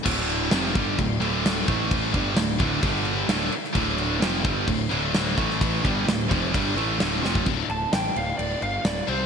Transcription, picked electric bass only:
\new Staff \with { instrumentName = "Picked electric bass" } { \clef bass \time 4/4 \key d \minor \tempo 4 = 130 d,,4 f,,8 g,,8 d,,8 d,,4 a,,8~ | a,,8 g,,8 d,,8 d,,8 g,,4 d,,8 r8 | d,,4 f,,8 g,,8 d,,8 d,,4 a,,8~ | a,,8 g,,8 d,,8 f,,8 g,,8 a,,8 d,,8 f,,8 |
d,,8 d,,8 a,,8 d,,8 d,,8 g,,8 d,,8 c,8 | }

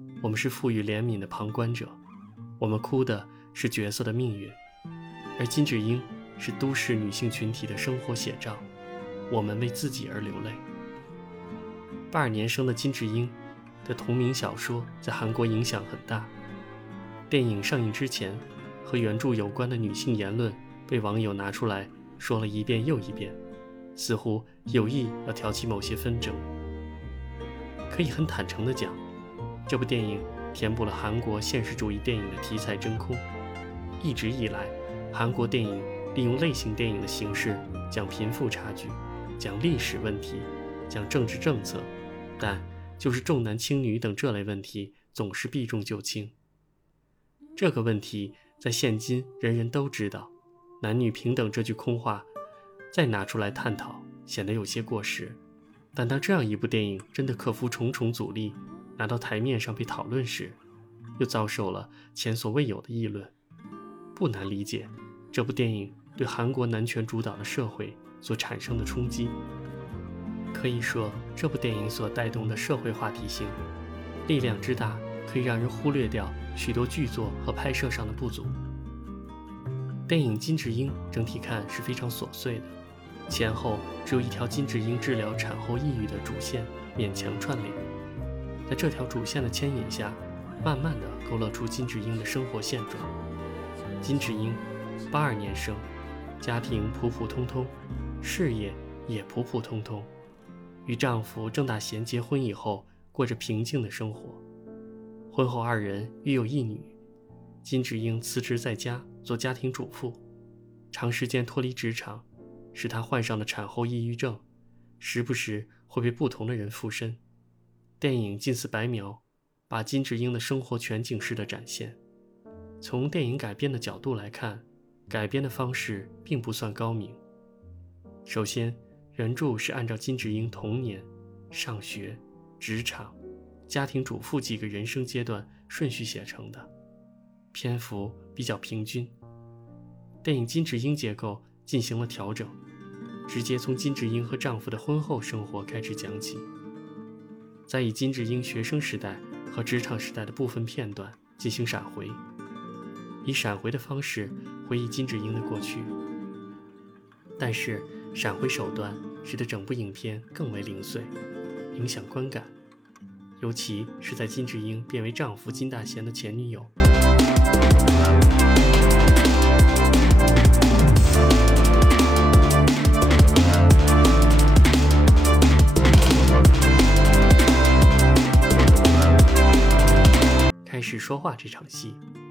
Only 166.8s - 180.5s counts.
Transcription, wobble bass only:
\new Staff \with { instrumentName = "Wobble bass" } { \clef bass \time 4/4 \key c \mixolydian \tempo 4 = 175 r2 c,8 c,8 e,4 | r1 | r1 | r1 |
r2 d,8 d,8 f,4 | r1 | r2 c,2 | r1 |
r2 c,8 c,8 e,4 | r1 | }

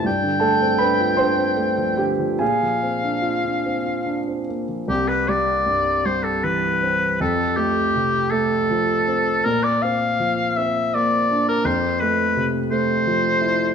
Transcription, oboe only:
\new Staff \with { instrumentName = "Oboe" } { \time 6/8 \key c \major \tempo 4. = 53 g''2~ g''8 r8 | f''2~ f''16 r8. | g'16 b'16 d''4 c''16 a'16 b'4 | a'8 g'4 a'4. |
bes'16 d''16 f''4 e''8 d''8. bes'16 | c''8 b'8. r16 c''4. | }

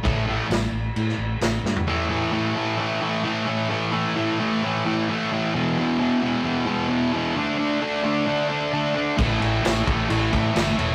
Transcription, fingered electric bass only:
\new Staff \with { instrumentName = "Fingered electric bass" } { \clef bass \time 4/4 \key e \phrygian \tempo 4 = 131 a,,4 a,,8 a,,8 a,8 a,,8 a,,8 g,8 | r1 | r1 | r1 |
r1 | a,,8 a,,8 a,,8 a,,8 a,,8 a,8 g,,8 e,,8 | }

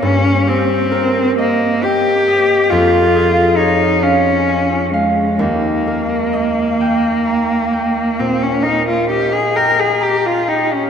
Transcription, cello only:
\new Staff \with { instrumentName = "Cello" } { \time 12/8 \key ees \mixolydian \tempo 4. = 44 des'8 c'4 bes8 g'4 f'4 ees'8 des'4 aes8 | bes2. c'16 des'16 ees'16 f'16 g'16 aes'16 bes'16 aes'16 g'16 f'16 ees'16 des'16 | }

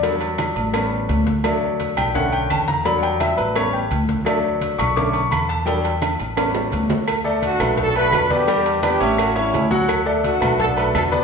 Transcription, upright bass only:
\new Staff \with { instrumentName = "Upright bass" } { \clef bass \time 4/4 \key d \major \tempo 4 = 170 e,4. a,,4. d,4~ | d,4. b,,4. e,4~ | e,4. a,,4. d,4~ | d,4. b,,4. e,4~ |
e,4. a,,4. d,4~ | d,4. b,,4. e,4~ | e,4. a,,4. d,4~ | d,4. b,,4. e,4 | }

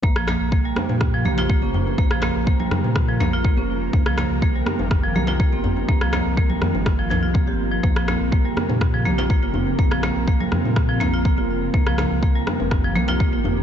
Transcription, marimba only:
\new Staff \with { instrumentName = "Marimba" } { \time 4/4 \key bes \dorian \tempo 4 = 123 bes16 f16 bes16 r16 bes16 g16 r8. f16 bes16 f'16 bes16 des'16 r8 | bes16 f16 bes16 r16 bes16 g16 r8. f16 bes16 f'16 bes16 des'16 r8 | bes16 f16 bes16 r16 bes16 g16 r8. f16 bes16 f'16 bes16 c'16 r8 | bes16 f16 bes16 r16 bes16 g16 r8. f16 f16 f'16 bes16 g'16 r16 f16 |
bes16 f16 bes16 r16 bes16 g16 r8. f16 bes16 f'16 bes16 f'16 r8 | bes16 f16 bes16 r16 bes16 g16 r8. f16 bes16 f'16 bes16 f'16 r8 | bes16 f16 bes16 r16 bes16 g16 r8. f16 bes16 f'16 bes16 f'16 r8 | }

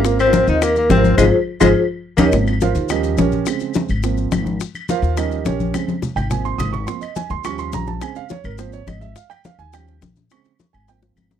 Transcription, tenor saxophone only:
\new Staff \with { instrumentName = "Tenor saxophone" } { \time 4/4 \key aes \major \tempo 4 = 210 bes8 c'4 ees'8 bes8 bes8 c'4 | aes8 r4 aes8 r4. bes8 | r1 | r1 |
r1 | r1 | r1 | r1 |
r1 | r1 | }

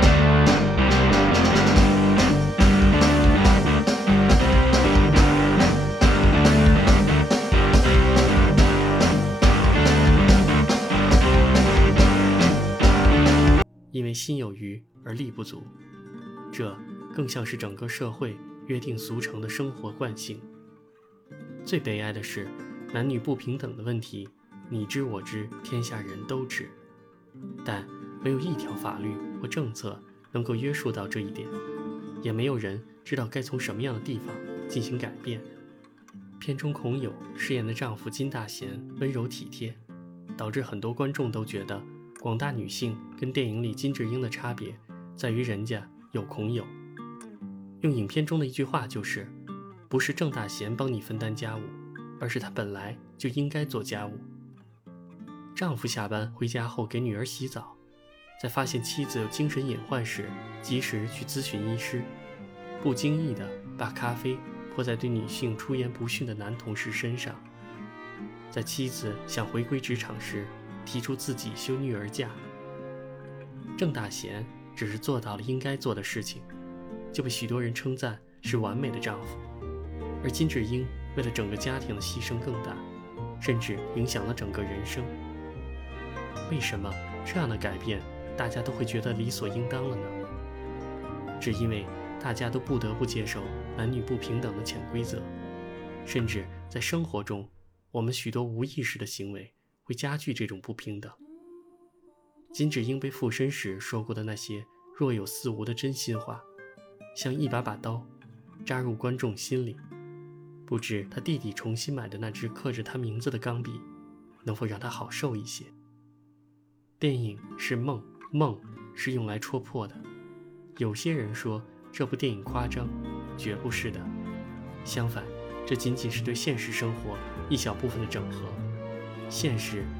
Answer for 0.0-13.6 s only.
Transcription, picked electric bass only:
\new Staff \with { instrumentName = "Picked electric bass" } { \clef bass \time 4/4 \key g \minor \tempo 4 = 141 d,4 g,,16 g,,8 c,16 c,8 g,,8 f,,8 g,,8 | g,,4 f,,16 g,,8 r16 g,,8. d,4 g,,16~ | g,,16 g,,16 d,16 r8. g,,8 r16 c,4 g,,8 g,,16 | g,,4 f,,16 g,,8 r16 g,,8. d,4 g,,16~ |
g,,16 g,,16 d,16 r8. g,,8 r16 c,4 g,,8 g,,16 | g,,4 f,,16 g,,8 r16 g,,8. d,4 g,,16~ | g,,16 g,,16 d,16 r8. g,,8 r16 c,4 g,,8 g,,16 | g,,4 f,,16 g,,8 r16 g,,8. d,4 g,,16 | }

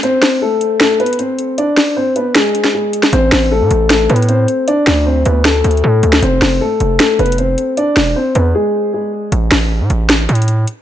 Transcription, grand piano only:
\new Staff \with { instrumentName = "Grand piano" } { \time 4/4 \key a \minor \tempo 4 = 155 <c' c''>4 <a a'>4 <a a'>8 <b b'>8 <c' c''>4 | <d' d''>4 <c' c''>8 <b b'>8 <gis gis'>4 <gis gis'>4 | <c' c''>4 <a a'>4 <a a'>8 <b b'>8 <c' c''>4 | <d' d''>4 <c' c''>8 <b b'>8 <a a'>4 <a a'>4 |
<c' c''>4 <a a'>4 <a a'>8 <b b'>8 <c' c''>4 | <d' d''>4 <c' c''>8 <b b'>8 <gis gis'>4 <gis gis'>4 | r1 | }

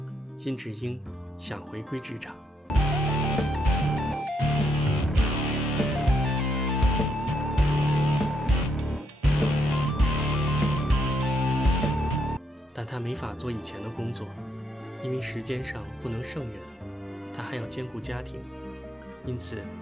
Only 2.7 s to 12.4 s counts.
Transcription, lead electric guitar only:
\new Staff \with { instrumentName = "Lead electric guitar" } { \time 4/4 \key d \minor \tempo 4 = 99 g''16 g''16 a''16 g''16 g''16 a''16 g''16 g''16 a''16 g''16 f''8 r4 | r4 d''16 f''16 g''16 a''16 c'''8 a''4.~ | a''4. r2 c'''16 d'''16 | c'''16 c'''16 d'''16 c'''16 c'''16 d'''16 c'''8 a''2 | }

